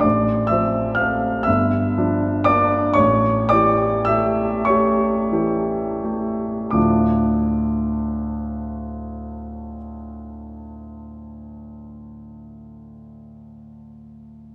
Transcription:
0.00 A1 D5 D6
0.47 F3 E5 E6
0.51 C4
0.95 F5 F6
0.99 A3 C4
1.43 G1 E5 E6
1.98 F3 D4
2.44 A#3 D4 D5 D6
2.94 A1 C#5 C#6
3.49 E3 D5 D6
3.53 G4
4.05 A3 G4 E5 E6
4.65 G4 C#5 C#6
4.69 A3
5.32 E3 G4
6.04 A3 G4
6.71 D2 A2 F3 A3 D4 F4 D6

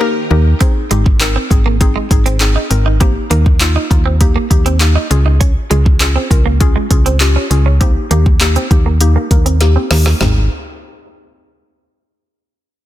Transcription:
Already playing: D#3 D#4 G4 A#4
0.01 A#3 D#4 G4 A#4
0.31 D#2 A#3 D#4 G4 A#4
0.60 C4 D#4 G#4, kick, closed hi-hat
0.91 G#1 G#3 C4 D#4 G4, closed hi-hat
1.06 muted clean electric guitar stroke, kick
1.20 C4 D#4 A#4, clap, closed hi-hat
1.36 C4
1.50 G#1 C4 D#4 G#4, muted clean electric guitar stroke, kick, closed hi-hat
1.66 A#3
1.81 C4 D#4 G#4, kick, closed hi-hat
1.96 G#3
2.11 G#1 C4 D#4 G#4, muted clean electric guitar stroke, kick, closed hi-hat
2.26 C4, closed hi-hat
2.41 C4 D#4 G#4, clap, closed hi-hat
2.56 D#4
2.70 G#1 C4 D#4 A#4, muted clean electric guitar stroke, closed hi-hat
2.86 D#4
3.00 A#3 C4 D#4 G4, kick, closed hi-hat
3.30 D#2 A#3 D#4 A#4, closed hi-hat
3.46 muted clean electric guitar stroke, kick
3.60 A#3 D#4 F4, clap, closed hi-hat
3.76 D#4
3.90 D#2 A#3 D#4 F4, muted clean electric guitar stroke, kick, closed hi-hat
4.06 C4
4.20 A#3 D#4 G4, kick, closed hi-hat
4.36 A#3
4.50 D#2 A#3 D#4 G4, muted clean electric guitar stroke, kick, closed hi-hat
4.66 C4, closed hi-hat
4.80 A#3 D#4 G4, clap, closed hi-hat
4.96 D#4
5.10 C#2 C#4 F4 G#4, muted clean electric guitar stroke, closed hi-hat
5.26 D#4
5.40 C#4, kick, closed hi-hat
5.70 C#2 G#3 C#4 F4 G#4, closed hi-hat
5.85 muted clean electric guitar stroke, kick
6.00 C#4 F4 G#4, clap, closed hi-hat
6.16 C4
6.30 C#2 C#4 F4 A#4, muted clean electric guitar stroke, kick, closed hi-hat
6.46 A#3
6.60 C#4 F4 G#4, kick, closed hi-hat
6.76 G#3
6.90 C#2 C#4 F4 G#4, muted clean electric guitar stroke, kick, closed hi-hat
7.06 C4, closed hi-hat
7.20 C#4 F4 G4, clap, closed hi-hat
7.36 C#4
7.50 C#2 C#4 F4 G#4, muted clean electric guitar stroke, closed hi-hat
7.66 C#4
7.80 A#3 C4 D#4 G4, kick, closed hi-hat
8.11 D#2 A#3 D#4 G4, closed hi-hat
8.26 muted clean electric guitar stroke, kick
8.41 A#3 D#4 G4, clap, closed hi-hat
8.56 C4, closed hi-hat
8.71 D#2 A#3 D#4 G4, muted clean electric guitar stroke, kick, closed hi-hat
8.86 A#3
9.01 A#3 D#4 G4, closed hi-hat
9.16 A#3
9.31 D#2 A#3 D#4 A#4, muted clean electric guitar stroke, kick, closed hi-hat
9.46 C4, closed hi-hat
9.61 A#3 D#4 G4, snare, closed hi-hat
9.76 C4
9.91 D#2 A#3 D#4 G4, muted clean electric guitar stroke, snare, open hi-hat
10.06 A#3, snare
10.21 G#1 G#3 C4 D#4 G#4, snare, floor tom

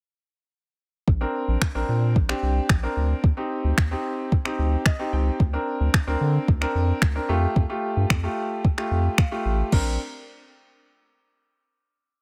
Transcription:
1.08 A#1, kick
1.21 C4 D4 A#4
1.48 A#1
1.62 finger snap, kick
1.75 A#1 C4 D4 A#4
1.89 A#2
2.16 A#1, kick
2.29 C4 D4 G4, finger snap
2.43 C2
2.69 A#1, finger snap, kick
2.83 C4 D4 A#4
2.97 D2
3.24 D#2, kick
3.37 C4 D#4 G4
3.64 D2
3.78 D#2, finger snap, kick
3.91 C4 D#4 G4
4.32 kick
4.45 C4 D#4 G4, finger snap
4.59 D2
4.86 D#5, finger snap, kick
4.99 C4 D#4 G4
5.13 C#2 G5
5.40 D2, kick
5.53 C4 D4 A#4
5.80 D2
5.94 finger snap, kick
6.07 D2 C4 D4 A#4
6.21 D3
6.48 D2, kick
6.61 C4 D4 A#4, finger snap
6.75 F2
7.02 D2, finger snap, kick
7.15 C4 D4 A#4
7.29 F2 A3 F4 G4
7.56 F2, kick
7.69 A3 F4 G4
7.97 G2
8.10 F2, finger snap, kick
8.23 A3 F4 G4
8.65 kick
8.77 A3 F4 G4, finger snap
8.91 F2
9.18 finger snap, kick
9.32 A3 F4 G4
9.45 A1
9.72 A#1 C4 D4 A#4, kick, crash

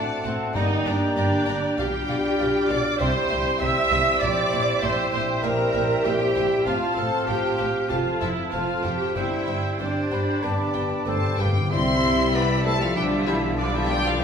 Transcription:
Already playing: A3 C4 F#4 D5 F#5 A5
0.24 A1 A2 C4 C5 F#5 A5
0.54 G1 G2 G3 A#3 D#4 G4 D5 D#5 G5 A#5
0.85 G1 G2 D4 D5 A#5
1.16 G1 G2 D4 D5 A#5
1.47 G1 G2 D5 A#5
1.78 B1 B2 G3 D4 F4 G4 D5 F5 G5
2.08 B1 B2 D5 F5
2.39 B1 B2 D5 F5
2.69 B1 B2 D5 F5 D6
3.00 C2 C3 G3 C4 E4 C5 E5 G5 C6
3.30 C2 C3 C5 E5
3.60 C2 C3 G3 C5 E5 G5 E6
3.91 C2 C3 C5 E5
4.21 A#1 A#2 G3 C5 D5 E5 G5 D6
4.51 A#1 A#2 C5 E5
4.81 A#1 A#2 G3 C5 E5 G5 C6
5.12 A#1 A#2 C5 E5 C6
5.43 A#1 A#2 G3 A#4 C5 E5 G5 A#5
5.74 A#1 A#2 C5 E5
6.05 A#1 A#2 G3 G4 C5 E5 G5
6.36 A#1 A#2 C5 E5
6.66 A1 A2 F3 C4 F4 C5 F5 A5
6.97 A1 A2 A4 C5 F5 A5
7.28 A1 A2 G4 C5 F5 G5
7.59 A1 A2 C5 F5
7.89 F1 F2 F3 C4 F4 A4 C5 F5 A5
8.21 F1 F2 E4 C5 E5 A5
8.52 F1 F2 F3 C4 F4 A4 C5 F5 A5
8.83 F1 F2 G4 C5 G5 A5
9.16 G1 G2 G3 C4 E4 G4 C5 E5 G5
9.47 G1 G2 C5 G5
9.79 G1 G2 G3 C4 D4 G4 C5 D5 G5
10.11 G1 G2 C5 G5 B5
10.43 G1 G2 G3 B3 G4 B4 D5 G5 A5
10.51 G2
10.59 G2
10.67 G2
10.74 G1 G2 B4 G5
10.82 G2
10.90 G2
11.05 G1 G2 A3 A4 B4 C5 G5 A5
11.13 G2
11.21 G2
11.28 G2
11.37 G1 G2 G3 G4 B4 F5 G5
11.45 G2
11.53 G2
11.60 G2
11.71 C2 C3 G3 C4 E4 C5 E5 C6
12.34 B3 B4 D5 B5
12.64 A3 A4 C5 A5
12.80 F3 F4 A4 F5
12.96 B1 D3 F3 G3 D4 F4 G4 B4 G5
13.27 E3 E4 G4 E5
13.57 D3 G3 D4 F4 D5
13.73 E3 E4 G4 E5
13.89 G3 G4 B4 G5
14.04 F3 F4 A4 F5
14.19 C2 E3 C4 E4 G4 C5 E5

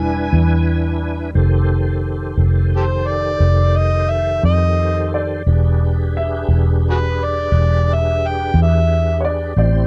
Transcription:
Already playing: E1 G3 D4 E4 B4 G#5
0.33 E2
1.34 F1 D#3 G4 A4 C5
2.37 F1
2.76 G4 A4 C5
3.07 D5
3.40 F1
3.77 D#5
4.10 E5
4.43 F2 D#5
5.14 D5
5.47 E1 D4 G4 G#4 B4
6.17 E5
6.48 E1
6.90 F#4 G#4 B4
7.24 D5
7.52 E1
7.94 E5
8.27 G5
8.54 E2
8.62 E5
9.21 C#5
9.25 D5
9.57 A1 C4 E4 G4 C5 D5

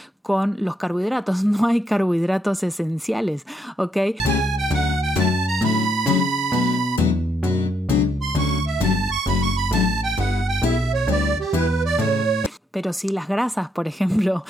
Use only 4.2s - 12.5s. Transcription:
4.25 C#2 C#3 E3 A3 C#4 G4 G#5
4.58 G5
4.70 D2 D3 F#3 A3 C#4 F#4 F#5
5.03 G5
5.15 F#2 D3 F#3 A3 C#4 F#4 A5
5.48 A#5
5.61 A2 D3 F#3 A3 C#4 F#4 B5
6.06 C#3 D3 F#3 A3 C#4 F#4
6.52 B2 F#3 A3 D4 F#4
6.97 E2 B2 F#3 A3 D4 F#4
7.43 F#2 B2 F#3 A3 D4 F#4
7.89 C#2 B2 F#3 A3 D4 F#4
8.21 C6
8.35 D2 D3 F#3 A3 C#4 F#4 C#6
8.67 E5
8.80 G1 D3 F#3 A3 C#4 F#4 A5
9.09 G1 C#6
9.26 F#1 D3 F#3 A3 C#4 F#4 B5
9.42 C#6
9.57 B5
9.71 A1 D3 F#3 A3 C#4 F#4 A5
10.03 G5
10.17 G1 G3 B3 E4 G4 F#5
10.48 G5
10.62 B1 G3 B3 E4 G4 E5
10.94 C#5
11.07 D2 G3 B3 E4 G4 D5
11.37 D2 G4
11.53 E2 G3 B3 E4 G4 B4
11.85 D5
11.98 A2 C#3 E3 A3 C#4 A4 C#5

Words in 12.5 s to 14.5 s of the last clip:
Pero sí las grasas, por ejemplo.